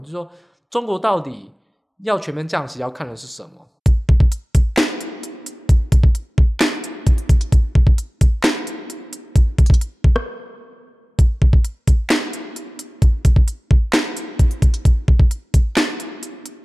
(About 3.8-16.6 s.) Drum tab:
HH |x-----------x-----x-----x-----x-----x-----x-----|x-----x-----x-----------x-----x-----x--x--x--x--|x-----------x-----x-----x-----x-----x-----x-----|x-----x-x-x-x-----------------------------------|
CP |------------------------x-----------------------|------------------------x-----------------------|------------------------x-----------------------|------------------------------------------------|
SD |------------------------o-----------------------|------------------------o-----------------------|------------------------o-----------------------|---------------------r--------------------------|
BD |o-----o--o--------o-----------------------------|o-----o--o--------o-----------------o-----o-----|o-----o--o--------o-----------------------------|o-----o--o--------o-----------------------------|

HH |x-----------x-----x-----x-----x-----x-----x-----|x-----x-----x-----------x-----x-----x--x--x--x--|x-----------x-----x-----x-----x-----x-----x-----|
CP |------------------------x-----------------------|------------------------x-----------------------|------------------------x-----------------------|
SD |------------------------o-----------------------|------------------------o-----------------------|------------------------o-----------------------|
BD |o-----o--o--------o-----------------------------|o-----o--o--------o-----------------o-----o-----|o-----o--o--------o-----------------------------|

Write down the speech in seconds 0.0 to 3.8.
就是说，中国到底要全面降息，要看的是什么？